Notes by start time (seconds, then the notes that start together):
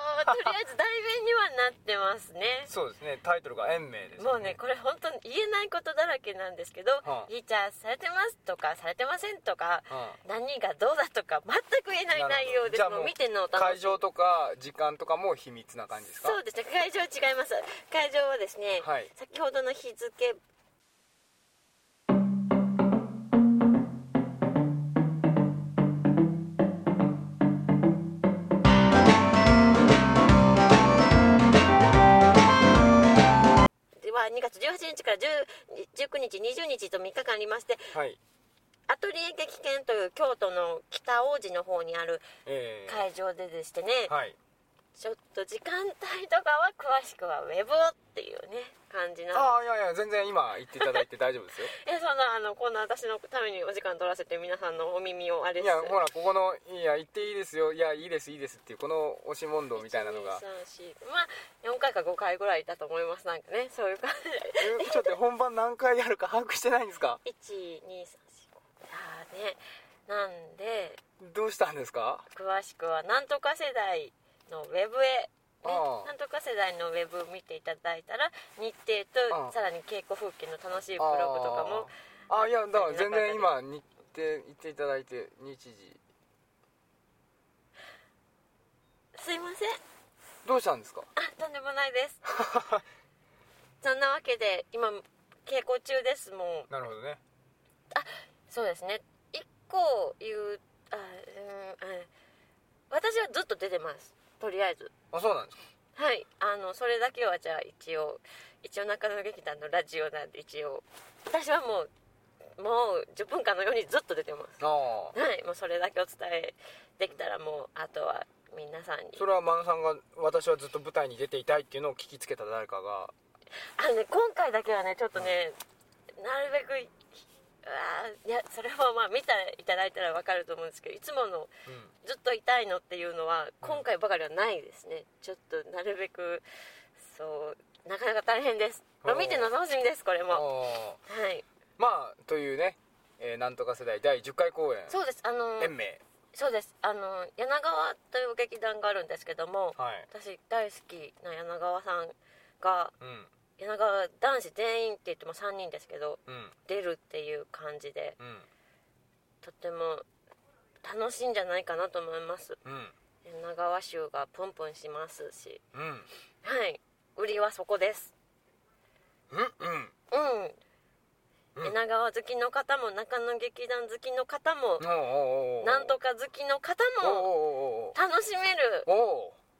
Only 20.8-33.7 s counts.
22.09 C3 G3
22.51 C3 G3
22.79 C3 G3
22.92 C3 A3
23.33 C3 A#3
23.61 C3 A#3
23.74 F2 C3
24.15 F2 C3
24.42 F2 C3
24.56 F2 D3
24.96 F2 D#3
25.24 F2 D#3
25.37 G2 D3
25.78 G2 D3
26.05 G2 D3
26.17 G2 E3
26.59 G2 F3
26.87 G2 F3
27.00 G2 D3
27.41 G2 D3
27.69 G2 D3
27.83 G2 E3
28.24 G2 F3
28.51 G2 F3
28.65 C2 C3 G3, kick, snare, crash
28.92 F2 C3 D3 G3 A#3 C4 E4 G4, snare, ride
29.05 G2 C3 A3 A4, snare, ride
29.21 D5
29.32 G2 C3 A3 E5, snare, ride
29.46 E2 C3 A#3, kick, ride
29.74 C3 D3 G3 A#3 C4 D4, snare, ride
29.87 C2 C3 A3, snare, ride
30.15 C3 D3 G3 A3 A#3 C4 E4, snare, ride
30.28 C2 C3 G3, kick, ride
30.56 C3 G3 G4, snare, ride
30.69 C2 C3 C#3 F#3 A3 B3 D#4 A4, snare, ride
30.86 D5
30.97 C3 D3 G3 A3 A#3 C4 E4 E5, snare, ride
31.11 F2 C3 A#3, kick, ride
31.39 C2 C3 A#3, snare, ride
31.52 F2 C3 A3 D#4, snare, ride
31.68 G4
31.79 A2 C3 A3 A#4, snare, ride
31.93 C2 C3 G3 G4, kick, ride
32.21 F2 C3 G3, snare, ride
32.34 G2 C3 A3 A4, snare, ride
32.50 C5
32.60 G2 C3 D3 G3 A3 A#3 C4 E4, snare, ride
32.74 E2 C3 A#3 D5, kick, ride
33.01 C3 A#3 E5, snare, ride
33.16 C2 C3 A3 G5, snare, ride
33.31 A5
33.42 C3 D3 G3 A3 A#3 C4 G4, snare, ride
33.57 C2 C3 G3 C6, kick, ride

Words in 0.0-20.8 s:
とりあえず題名にはなってますね。そうですね。タイトルが延命ですもうねこれ本当に言えないことだらけなんですけど、はあ。フィーチャーされてますとかされてませんとか、は何がどうだとか全く言えない内容ですもう見てのお楽しみ。会場とか時間とかも秘密な感じですか？そうですね。会場違います。会場はですね、はい。先ほどの日付